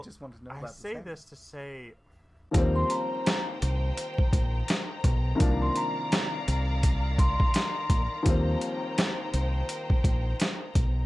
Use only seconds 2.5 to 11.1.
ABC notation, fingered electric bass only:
X:1
M:4/4
L:1/16
Q:"Swing 16ths" 1/4=84
K:Eb
V:1 name="Fingered electric bass" clef=bass
E,,2 z4 C,,2 z2 B,,,2 z2 =B,,,2 | C,,2 z4 C,,4- C,, z3 B,,, z | E,,2 z4 C,,2 z2 B,,,2 z2 =B,,,2 |]